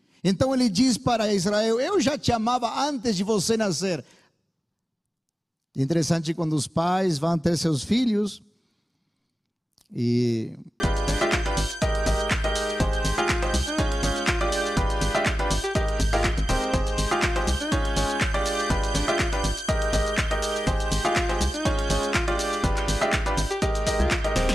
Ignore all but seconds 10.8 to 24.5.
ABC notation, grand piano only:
X:1
M:4/4
L:1/16
Q:"Swing 16ths" 1/4=122
K:Ab
V:1 name="Grand piano"
[A,=DFG=B]3 [A,DFG_f] z [D=FGB] z2 [A,EG_Be]2 [A,EGBe]2 z [A,EGBe]3 | [A,EGAc]3 [A,EGAf] z [A,EGAc] z2 [A,DFAd]2 [A,DFAd]2 z [A,=DFG=d]3 | [A,=DFG=B]3 [A,DFG_f] z [D=FGB] z2 [A,EG_Be]2 z [A,EGB=f] z2 [A,EGBc]2 | [A,EGAc]3 [A,EGAf] z [A,EGAc] z2 [A,DFAd]2 [A,DFAd]2 z [A,=DFG=d]3 |
[A,=DFG=B]3 [A,DFG_f] z [D=FGB] z2 [A,EG_Be]2 [A,EGBe]2 z [A,EGBe]3 | [A,EGAc]3 [A,EGAf] z [A,EGAc] z2 [A,DFAd]2 [A,DFAd]2 z [A,=DFG=d]3 | [A,=DFG=B]3 [A,DFG_f] z [D=FGB] z2 [A,EG_Be]2 [A,EGBe]2 z [A,EGBe]3 |]